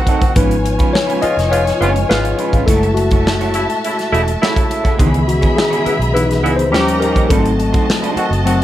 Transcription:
Already playing: horn section D#3 C4 F#4, tine electric piano F#3 A3 C4 A4, string section D#4 C5 F#5
0.07 clean electric guitar F#3 C4 D#4 A4, kick, closed hi-hat
0.22 muted clean electric guitar stroke, kick, closed hi-hat
0.35 fingered electric bass G#1, tine electric piano F3 B3 D#4 B4, clean electric guitar G#3 C#4 F4 B4, string section F4 C#5 G#5, kick, closed hi-hat
0.51 closed hi-hat
0.65 muted clean electric guitar stroke, closed hi-hat
0.79 clean electric guitar G#3 C#4 F4 B4, kick, closed hi-hat
0.93 tine electric piano C#5, muted clean electric guitar stroke, snare
1.07 clean electric guitar G#3 C#4 F4 B4, closed hi-hat
1.22 horn section C#3 B3 F4, tine electric piano D#5, muted clean electric guitar stroke, muted fingered electric bass stroke, closed hi-hat
1.37 fingered electric bass F1, muted clean electric guitar stroke, snare, closed hi-hat
1.51 horn section C#3 B3 F4, tine electric piano C#5, closed hi-hat
1.66 muted clean electric guitar stroke, snare, closed hi-hat
1.80 fingered electric bass F#1, horn section C#3 B3 F4, clean electric guitar G#3 C#4 F4 C#5, closed hi-hat
1.96 muted clean electric guitar stroke, closed hi-hat
2.09 fingered electric bass G#1, horn section C#3 B3 F4, tine electric piano B4, muted clean electric guitar stroke, snare
2.25 muted clean electric guitar stroke, closed hi-hat
2.39 clean electric guitar G#3 C#4 F4 B4, closed hi-hat
2.53 fingered electric bass A1, clean electric guitar G#3 C#4 F4 B4, kick, closed hi-hat
2.66 fingered electric bass F#1, tine electric piano G#3 A3 E4 A4, clean electric guitar A3 E4 F#4 C#5, string section F#4 E5 A5, kick, closed hi-hat
2.83 closed hi-hat
2.94 tine electric piano F#4, muted clean electric guitar stroke, closed hi-hat
3.11 clean electric guitar A3 E4 F#4 C#5, kick, closed hi-hat
3.26 muted clean electric guitar stroke, snare
3.41 clean electric guitar A3 E4 F#4 C#5, closed hi-hat
3.54 horn section C#3 A3 E4, muted clean electric guitar stroke, closed hi-hat
3.69 muted clean electric guitar stroke, closed hi-hat
3.84 horn section C#3 A3 E4, closed hi-hat
3.98 muted clean electric guitar stroke, snare, closed hi-hat
4.12 fingered electric bass E1, horn section C#3 A3 E4, clean electric guitar A3 E4 F#4 D#5, closed hi-hat
4.27 muted clean electric guitar stroke, closed hi-hat
4.42 horn section C#3 A3 E4, clean electric guitar A3 E4 F#4 C#5, snare
4.56 kick, closed hi-hat
4.70 muted clean electric guitar stroke, closed hi-hat
4.84 clean electric guitar A3 E4 F#4 C#5, kick, closed hi-hat
4.98 fingered electric bass C#2, tonewheel organ C#3 G#3 B3 E5, tine electric piano D#3 E3 B3, clean electric guitar B3 E4 G#4 C#5, string section G#4 E5 B5, kick, closed hi-hat
5.14 closed hi-hat
5.27 tine electric piano F#4, muted clean electric guitar stroke, closed hi-hat
5.41 clean electric guitar B3 E4 G#4 C#5, kick, closed hi-hat
5.56 tine electric piano G#4, muted clean electric guitar stroke, snare
5.70 clean electric guitar B3 E4 G#4 C#5, closed hi-hat
5.85 horn section C#3 B3 E4, muted clean electric guitar stroke, muted fingered electric bass stroke, closed hi-hat
5.99 fingered electric bass B1, muted clean electric guitar stroke, closed hi-hat
6.14 horn section C#3 B3 E4, tine electric piano E3 B3 D#4 B4, closed hi-hat
6.29 muted clean electric guitar stroke, snare, closed hi-hat
6.42 fingered electric bass C#2, horn section C#3 B3 E4, clean electric guitar B3 E4 G#4 D#5, closed hi-hat
6.56 tine electric piano C5, muted clean electric guitar stroke, closed hi-hat
6.71 fingered electric bass D#2, horn section D#3 C#4 G4, tonewheel organ D#3 A#3 C#4 G4, tine electric piano F3 G3 C#4, string section G4 D#5 A#5, muted clean electric guitar stroke, snare
6.87 muted clean electric guitar stroke, closed hi-hat
7.00 clean electric guitar A#3 D#4 G4 C#5, tine electric piano A#4, closed hi-hat
7.15 clean electric guitar A#3 D#4 G4 C#5, kick, closed hi-hat
7.29 fingered electric bass G#1, tine electric piano F#3 A3 C4 A4, clean electric guitar A3 D#4 F#4 C5, tonewheel organ A3 F#4, string section F#4 D#5 A5, kick, closed hi-hat
7.33 tonewheel organ C4
7.46 closed hi-hat
7.58 muted clean electric guitar stroke, closed hi-hat
7.73 clean electric guitar A3 D#4 F#4 C5, kick, closed hi-hat
7.90 snare
8.02 clean electric guitar A3 D#4 F#4 C5, closed hi-hat
8.16 horn section D#3 C4 F#4, muted fingered electric bass stroke, muted clean electric guitar stroke, closed hi-hat
8.30 fingered electric bass F#1, muted clean electric guitar stroke, closed hi-hat
8.46 horn section D#3 C4 F#4, tine electric piano F#3 A3 C4, closed hi-hat
8.60 muted clean electric guitar stroke

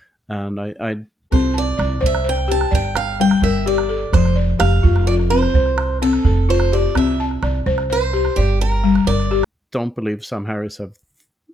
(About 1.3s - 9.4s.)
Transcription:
Already playing: balafon G4
1.31 upright bass C2, balafon C4, steel-string acoustic guitar C5, calabash thump, calabash click
1.54 balafon A5
1.58 steel-string acoustic guitar D5
1.78 upright bass C2, balafon D5, calabash click
2.01 upright bass C2, balafon C5, calabash thump
2.06 steel-string acoustic guitar E5
2.15 calabash click
2.24 balafon C5, calabash click
2.29 steel-string acoustic guitar G5
2.38 calabash click
2.48 balafon G4, steel-string acoustic guitar A5, calabash click
2.61 calabash click
2.71 upright bass G1, balafon D5, steel-string acoustic guitar G5, calabash thump
2.85 calabash click
2.96 steel-string acoustic guitar F5, calabash click
3.20 balafon G3, steel-string acoustic guitar G5
3.31 calabash click
3.42 upright bass G1, balafon A#4, steel-string acoustic guitar E5, calabash thump, calabash click
3.66 balafon G4, steel-string acoustic guitar D5
3.78 calabash click
3.89 balafon A4
4.13 upright bass F1, balafon F3, steel-string acoustic guitar C5, calabash thump, calabash click
4.25 calabash click
4.36 balafon D5
4.59 upright bass F1, balafon G4, steel-string acoustic guitar F5, calabash click
4.83 upright bass F1, balafon F4, calabash thump
4.96 calabash click
5.07 balafon F4, steel-string acoustic guitar D5, calabash click
5.19 calabash click
5.30 balafon C4, steel-string acoustic guitar C5, calabash click
5.42 calabash click
5.54 upright bass C2, balafon C5, calabash thump
5.66 calabash click
5.78 calabash click
6.02 balafon C4, steel-string acoustic guitar A4
6.13 calabash click
6.24 upright bass F1, balafon A4, calabash thump, calabash click
6.49 balafon F4, steel-string acoustic guitar C5
6.60 calabash click
6.72 balafon G4, steel-string acoustic guitar D5
6.95 upright bass C2, balafon C4, steel-string acoustic guitar E5, calabash thump, calabash click
7.07 calabash click
7.20 balafon A5
7.31 calabash click
7.43 upright bass C2, balafon D5, calabash click
7.66 upright bass C2, balafon C5, calabash thump, calabash click
7.78 calabash click
7.90 balafon C5, steel-string acoustic guitar C5
8.13 balafon G4, calabash click
8.25 calabash click
8.36 upright bass G1, steel-string acoustic guitar G4, balafon D5, calabash thump
8.61 steel-string acoustic guitar A#4
8.72 calabash click
8.84 balafon G3
8.95 calabash click
9.07 upright bass G1, balafon A#4, steel-string acoustic guitar D5, calabash thump
9.20 calabash click
9.31 balafon G4, calabash click

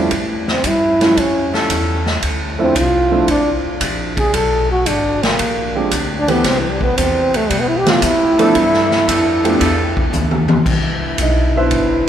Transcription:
Already playing: grand piano C#4 E4
0.11 upright bass A2, kick, ride
0.48 trombone C4, snare
0.64 upright bass G2, trombone E4, kick, hi-hat pedal, ride
1.01 grand piano F3 G3 A3 C#4 E4, snare, ride
1.17 upright bass F2, trombone C#4, kick, ride
1.53 saxophone section G3 C#4 F4 A4, snare
1.70 upright bass E2, kick, hi-hat pedal, ride
2.06 snare
2.22 upright bass D2, kick, ride
2.59 grand piano F3 A3 C4 D4 E4, trombone C4
2.75 upright bass C2, trombone F4, kick, hi-hat pedal, ride
3.11 grand piano F3 A3 C4 D4 E4
3.28 upright bass A1, trombone D4, kick, ride
3.65 muted upright bass stroke
3.81 upright bass A#1, kick, hi-hat pedal, ride
4.17 trombone G#4, kick, ride
4.33 upright bass B1, trombone A4, kick, ride
4.72 trombone F#4
4.86 upright bass G#1, trombone D4, kick, hi-hat pedal, ride
5.23 trombone A#3, snare, ride
5.39 upright bass A#1, kick, ride
5.75 grand piano F3 G#3 C4 D4 G4
5.91 upright bass D2, kick, hi-hat pedal, ride
6.20 trombone D4
6.28 grand piano E3 A3 B3 C4 G4, saxophone section A3 C4 G4 B4, ride
6.33 trombone B3
6.44 upright bass C2, trombone C4, kick, snare, ride
6.59 trombone E3
6.71 trombone G3
6.81 trombone B3, kick
6.97 upright bass E2, trombone C4, kick, hi-hat pedal, ride
7.34 trombone A3, ride
7.50 upright bass B2, trombone G3, kick, ride
7.60 trombone B3
7.68 trombone E4
7.78 trombone G4
7.86 grand piano E3 A3 B3 C4 G4, snare, ride
7.90 trombone F4
8.02 upright bass A2, trombone E4, kick, hi-hat pedal, ride
8.38 saxophone section F3 G3 B3 A4, grand piano F3 A3 B3 D4 A4, ride
8.55 upright bass G2, kick, ride
8.74 snare
8.91 snare
9.08 upright bass F2, saxophone section F3 G3 B3 A4, kick, hi-hat pedal, ride
9.44 grand piano F3 A3 B3 D4 G4, ride
9.59 upright bass E2, saxophone section G3 B3 F4 A4, kick, ride
9.97 kick
10.13 upright bass D2, hi-hat pedal, high tom
10.31 high tom
10.48 high tom
10.66 upright bass C2, saxophone section E3 D4 E4, kick, crash
11.18 upright bass B1, kick, hi-hat pedal, ride
11.22 grand piano D#4 D#5
11.56 grand piano B2 D4 E4 B4 C5 E5
11.71 upright bass G1, kick, ride

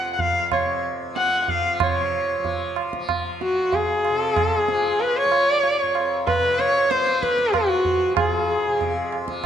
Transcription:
Already playing: tanpura F2 C3 F3, sarangi F#5
0.13 sarangi F#5
0.19 sarangi F5, tabla tin, tabla ge
0.51 tanpura C3, sarangi C#5, tabla na, tabla ge
1.09 tanpura F3
1.16 sarangi F#5, tabla te
1.42 sarangi F#5
1.48 sarangi F5, tabla tin, tabla ge
1.66 tanpura F3
1.80 tanpura C3, sarangi C#5, tabla na, tabla ge
2.39 tanpura F3
2.45 tabla tin, tabla ge
2.76 tabla na
2.93 tanpura F3, tabla ke
3.09 tabla na, tabla ge
3.41 sarangi F#4, tabla te
3.52 tanpura F2
3.73 sarangi G#4, tabla tin, tabla ge
4.05 tabla na
4.10 tanpura C3
4.19 sarangi A4
4.31 sarangi G#4
4.36 tabla na, tabla ge
4.45 sarangi A4
4.57 sarangi G#4
4.67 tanpura F3, tabla te
5.00 sarangi B4, tabla tin
5.17 sarangi C#5
5.25 tanpura F3
5.32 tabla na
5.63 tabla tin
5.83 tanpura F2
5.95 tabla na
6.27 sarangi B4, tabla na, tabla ge
6.39 tanpura C3
6.59 sarangi C#5, tabla te
6.90 sarangi C5, tabla te
6.96 tanpura F3
7.07 tabla te
7.22 sarangi B4, tabla ke
7.38 tabla te
7.53 tanpura F3, sarangi F#4, tabla na, tabla ge
7.85 tabla ge
8.11 tanpura F2
8.17 sarangi G#4, tabla na, tabla ge
8.68 tanpura C3
8.81 tabla tin, tabla ge
9.12 tabla na
9.25 tanpura F3, tabla ke

